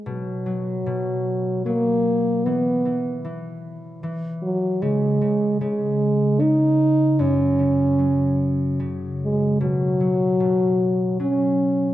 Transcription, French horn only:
\new Staff \with { instrumentName = "French horn" } { \clef bass \time 3/4 \key b \major \tempo 4 = 76 fis2 ais4 | b4 r4. fis8 | gis4 gis4 dis'4 | cis'2 r8 gis8 |
fis2 cis'4 | }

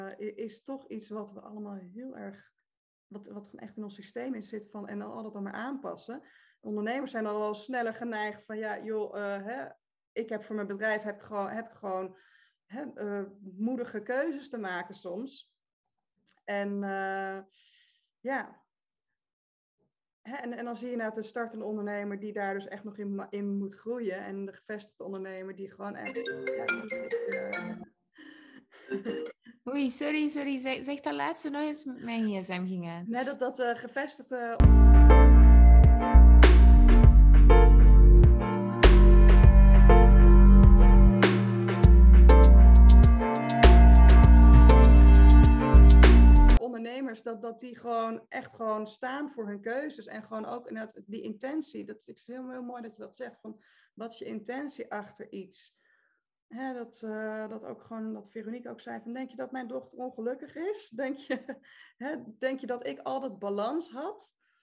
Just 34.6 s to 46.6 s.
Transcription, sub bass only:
\new Staff \with { instrumentName = "Sub bass" } { \clef bass \time 4/4 \key bes \major \tempo 4 = 100 bes,,2 r8 bes,,4 f,,8 | g,,2 r4 g,,4 | g,,2 f,,8 g,,8 r4 | bes,,2 r4 bes,,4 |
bes,,2 r8 bes,,4 f,,8 | }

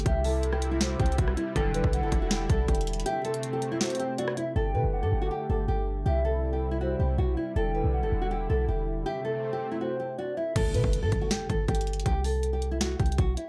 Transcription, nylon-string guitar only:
\new Staff \with { instrumentName = "Nylon-string guitar" } { \time 4/4 \key g \major \tempo 4 = 160 g'8 a'8. g'8 e'16 fis'8 g'8 fis'8 e'8 | a'8 b'8. a'8 fis'16 g'8 a'8 g'4 | g'8 a'8. g'8 e'16 fis'8 g'8 fis'8 e'8 | a'8 b'8. a'8 fis'16 g'8 a'8 g'4 |
g'8 a'8. g'8 e'16 fis'8 g'8 fis'8 e'8 | a'8 b'8. a'8 fis'16 g'8 a'8 g'4 | g'8 a'8. g'8 e'16 fis'8 g'8 fis'8 e'8 | a'8 b'8. a'8 fis'16 g'8 a'8 g'4 |
g'8 a'8. g'8 e'16 fis'8 g'8 fis'8 e'8 | }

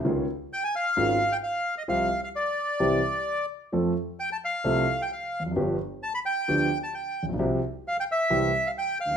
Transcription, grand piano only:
\new Staff \with { instrumentName = "Grand piano" } { \clef bass \time 4/4 \key c \mixolydian \tempo 4 = 131 <des, des ees aes des' f'>8 r4. <aes,, aes, ees aes des' f'>8 r4. | <c, c f g c' g'>8 r4. <c, c e g c' g'>8 r4. | <f, f a c' a'>8 r4. <c, c f a c' a'>8 r4 r32 e,32 f,32 ges,32 | <g,, g, f b d' g'>8 r4. <d, d f b d' g'>8 r4 r32 a,,32 bes,,32 b,,32 |
<c, c f g c' g'>8 r4. <c, c e g c' g'>8 r4 r32 d,32 ees,32 r32 | }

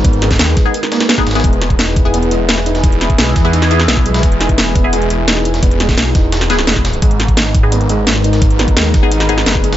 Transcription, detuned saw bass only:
\new Staff \with { instrumentName = "Detuned saw bass" } { \clef bass \time 4/4 \key e \lydian \tempo 4 = 172 gis,,4 dis,8 r2 gis,,8 | e,,2~ e,,8 e,,4. | e,,4 b,,8 e,4. b,,4 | e,,2~ e,,8 e,,4. |
e,,4 b,,8 e,,4. e,,4 | gis,,2~ gis,,8 gis,,4. | gis,,4 dis,8 gis,,4. fis,,4 | }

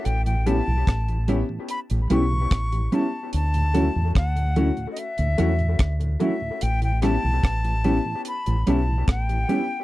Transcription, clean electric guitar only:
\new Staff \with { instrumentName = "Clean electric guitar" } { \time 4/4 \key a \mixolydian \tempo 4 = 73 r8 <g cis' e'>8 r8 <g cis' e'>8 r8 <g cis' e'>8 r8 <g cis' e'>8 | r8 <fis cis' e'>8 r8 <fis cis' e'>8 r8 <fis cis' e'>8 r8 <fis cis' e'>8 | r8 <g cis' e'>8 r8 <g cis' e'>8 r8 <g cis' e'>8 r8 <g cis' e'>8 | }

